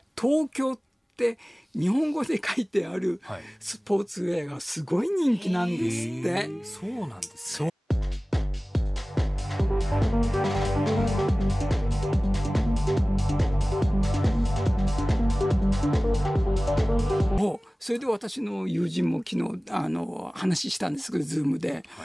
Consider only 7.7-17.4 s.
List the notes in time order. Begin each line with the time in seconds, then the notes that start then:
7.90 G2 D3, kick, closed hi-hat
8.01 snare
8.12 closed hi-hat, open hi-hat
8.33 kick, snare, closed hi-hat
8.54 closed hi-hat, open hi-hat
8.75 kick, closed hi-hat
8.86 closed hi-hat
8.96 snare, closed hi-hat, open hi-hat
9.17 kick, snare, closed hi-hat
9.38 closed hi-hat, open hi-hat
9.49 snare
9.59 G3, kick, closed hi-hat
9.70 G1 G3
9.81 G1, closed hi-hat, open hi-hat
9.91 G1 D4
10.02 A3, kick, snare, closed hi-hat
10.12 G1 A#3
10.23 G1, closed hi-hat, open hi-hat
10.34 G4, open hi-hat
10.44 G3, snare, closed hi-hat, swell
10.49 snare, closed hi-hat
10.55 G1 G3, snare, closed hi-hat
10.60 snare, closed hi-hat
10.65 G1, closed hi-hat, open hi-hat
10.76 D4
10.86 A3, snare, open hi-hat
10.97 G1 A#3
11.07 G1, closed hi-hat, open hi-hat
11.18 G4, snare
11.28 G2 D3 G3, kick, closed hi-hat
11.39 G1 G3, snare
11.50 G1, closed hi-hat, open hi-hat
11.60 G1 D4, closed hi-hat
11.71 A3, kick, snare, closed hi-hat
11.82 G1 A#3
11.91 G1, closed hi-hat, open hi-hat
12.03 G4, closed hi-hat
12.13 G3, kick, closed hi-hat
12.24 G1 G3, closed hi-hat
12.34 G1, snare, closed hi-hat, open hi-hat
12.45 D4, closed hi-hat
12.55 A3, kick, snare, closed hi-hat
12.66 G1 A#3
12.76 G1, closed hi-hat, open hi-hat
12.87 G4, snare, closed hi-hat
12.97 G3, kick, closed hi-hat
13.08 G1 G3
13.19 G1, closed hi-hat, open hi-hat
13.29 G1 D4, closed hi-hat
13.39 A3, kick, snare, closed hi-hat
13.50 G1 A#3
13.61 G1, closed hi-hat, open hi-hat
13.72 G4, open hi-hat
13.82 G3, kick, closed hi-hat
13.93 G1 G3
14.03 G1, snare, closed hi-hat, open hi-hat
14.14 D4, snare, closed hi-hat
14.24 A3, kick, snare, closed hi-hat, open hi-hat
14.35 G1 A#3
14.45 G1, closed hi-hat, open hi-hat
14.56 G4, snare, closed hi-hat
14.66 G3, kick, closed hi-hat
14.77 G1 G3, snare
14.87 G1, closed hi-hat, open hi-hat
14.98 G1 D4, closed hi-hat
15.09 A3, kick, snare, closed hi-hat
15.19 G1 A#3
15.30 G1, closed hi-hat, open hi-hat
15.40 G4, closed hi-hat
15.50 G3, kick, closed hi-hat
15.62 G1 G3, closed hi-hat
15.72 G1, snare, closed hi-hat, open hi-hat
15.83 D4, closed hi-hat
15.93 A3, kick, snare, closed hi-hat
16.04 G1 A#3
16.14 G1, closed hi-hat, open hi-hat
16.25 G4, snare, closed hi-hat
16.36 G3, kick, closed hi-hat
16.46 G1 G3
16.56 G1, closed hi-hat, open hi-hat
16.67 G1 D4, closed hi-hat
16.77 A3, kick, snare, closed hi-hat
16.88 G1 A#3
16.99 G1, closed hi-hat, open hi-hat
17.10 G4, open hi-hat
17.20 G3, kick, closed hi-hat
17.31 G1 G3